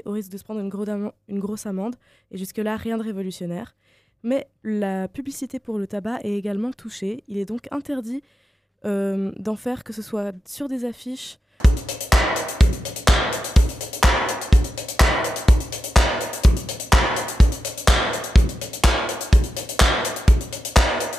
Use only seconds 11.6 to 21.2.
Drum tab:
HH |xxxxx-xxxxxxx-xx|xxxxx-xxxxxxx-xx|xxxxx-xxxxxxx-xx|xxxxx-xxxxxxx-xx|
CP |----x-------x---|----x-------x---|----x-------x---|----x-------x---|
BD |o---o---o---o---|o---o---o---o---|o---o---o---o---|o---o---o---o---|

HH |xxxxx-xxxxxxx-xx|
CP |----x-------x---|
BD |o---o---o---o---|